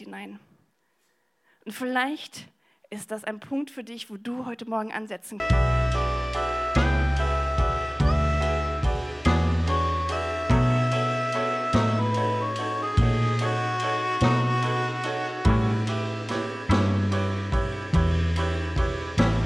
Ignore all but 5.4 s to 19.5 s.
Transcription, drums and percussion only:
5.50 kick loud
5.50 ride medium
5.91 ride medium
6.33 ride medium
6.75 snare loud
6.75 ride medium
7.16 ride medium
7.58 kick medium
7.58 ride medium
8.00 kick loud
8.00 ride medium
8.42 ride medium
8.83 kick medium
8.83 ride medium
9.25 snare loud
9.25 ride medium
9.67 ride medium
10.09 ride medium
10.50 kick loud
10.50 ride medium
10.91 ride medium
11.32 ride medium
11.73 snare loud
11.73 ride medium
12.14 ride medium
12.56 ride medium
12.97 kick loud
12.97 ride medium
13.39 ride medium
13.80 ride medium
14.21 snare loud
14.21 ride medium
14.62 ride medium
15.03 ride medium
15.45 kick loud
15.45 ride medium
15.87 ride medium
16.28 snare soft
16.28 ride medium
16.71 snare loud
16.71 ride medium
17.12 ride medium
17.52 kick medium
17.52 ride medium
17.94 kick loud
17.94 ride medium
18.36 ride medium
18.76 kick medium
18.76 ride medium
19.18 snare loud
19.18 ride medium

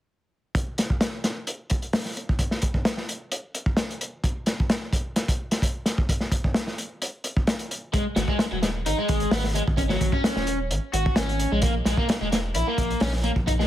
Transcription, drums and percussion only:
0.55 kick loud
0.55 closed hi-hat medium
0.78 snare soft
0.78 closed hi-hat medium
0.90 kick medium
1.01 snare loud
1.01 closed hi-hat medium
1.24 snare medium
1.24 closed hi-hat medium
1.47 closed hi-hat medium
1.70 kick medium
1.70 closed hi-hat medium
1.82 closed hi-hat soft
1.93 snare loud
1.93 open hi-hat medium
2.05 snare soft
2.17 closed hi-hat medium
2.29 kick medium
2.39 kick medium
2.39 closed hi-hat medium
2.51 snare soft
2.62 kick medium
2.62 closed hi-hat medium
2.74 kick medium
2.85 snare loud
2.85 closed hi-hat medium
2.97 snare soft
3.09 closed hi-hat medium
3.32 closed hi-hat medium
3.55 closed hi-hat medium
3.66 kick medium
3.77 snare loud
3.77 closed hi-hat medium
3.90 closed hi-hat soft
4.01 closed hi-hat medium
4.24 kick loud
4.24 closed hi-hat medium
4.46 snare soft
4.46 closed hi-hat medium
4.60 kick medium
4.70 snare loud
4.70 closed hi-hat medium
4.93 kick medium
4.93 closed hi-hat medium
5.16 snare soft
5.16 closed hi-hat medium
5.28 kick medium
5.28 closed hi-hat medium
5.51 snare soft
5.51 closed hi-hat medium
5.62 kick medium
5.62 closed hi-hat medium
5.86 snare soft
5.86 closed hi-hat medium
5.98 kick medium
6.09 kick loud
6.09 closed hi-hat medium
6.20 snare soft
6.32 kick medium
6.32 closed hi-hat medium
6.44 kick medium
6.54 snare loud
6.54 closed hi-hat medium
6.67 snare soft
6.78 closed hi-hat medium
7.02 closed hi-hat medium
7.24 closed hi-hat medium
7.37 kick medium
7.47 snare loud
7.47 closed hi-hat medium
7.59 closed hi-hat soft
7.71 closed hi-hat medium
7.94 kick loud
7.94 closed hi-hat medium
8.16 snare medium
8.16 closed hi-hat medium
8.28 kick medium
8.39 snare loud
8.39 closed hi-hat medium
8.62 snare soft
8.62 closed hi-hat medium
8.86 closed hi-hat medium
9.09 kick medium
9.09 closed hi-hat medium
9.20 closed hi-hat soft
9.31 snare loud
9.31 open hi-hat medium
9.44 snare soft
9.55 closed hi-hat medium
9.68 kick medium
9.77 kick medium
9.77 closed hi-hat medium
9.89 snare soft
10.01 kick medium
10.01 closed hi-hat medium
10.12 kick loud
10.24 snare loud
10.24 closed hi-hat medium
10.36 snare soft
10.47 closed hi-hat medium
10.71 closed hi-hat medium
10.94 closed hi-hat medium
11.06 kick medium
11.16 snare loud
11.16 closed hi-hat medium
11.29 closed hi-hat soft
11.39 closed hi-hat medium
11.62 kick loud
11.62 closed hi-hat medium
11.85 snare soft
11.85 closed hi-hat medium
11.97 kick loud
12.09 snare loud
12.09 closed hi-hat medium
12.32 snare medium
12.32 closed hi-hat medium
12.54 closed hi-hat medium
12.78 kick medium
12.78 closed hi-hat medium
12.90 closed hi-hat soft
13.00 snare loud
13.00 open hi-hat medium
13.13 snare soft
13.24 closed hi-hat medium
13.36 kick medium
13.47 kick loud
13.47 closed hi-hat medium
13.60 snare soft

